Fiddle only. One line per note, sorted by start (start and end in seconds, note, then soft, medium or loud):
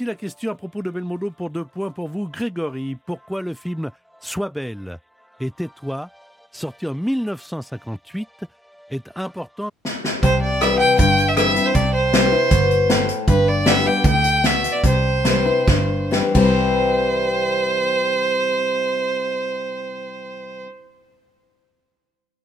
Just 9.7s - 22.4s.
10.22 10.41 C5 medium
10.41 10.63 D5 medium
10.62 10.78 E5 medium
10.79 10.97 G5 loud
10.99 11.30 G5 medium
11.28 11.36 E5 medium
11.37 11.67 E5 medium
11.66 11.76 C5 medium
11.75 11.93 D5 medium
11.94 13.04 C5 medium
13.29 13.50 B4 medium
13.48 13.68 D5 medium
13.67 13.88 E5 medium
13.87 14.05 G5 medium
14.07 14.48 G5 medium
14.46 14.73 E5 medium
14.72 14.85 D5 medium
14.86 16.10 C5 medium
16.36 20.62 C5 medium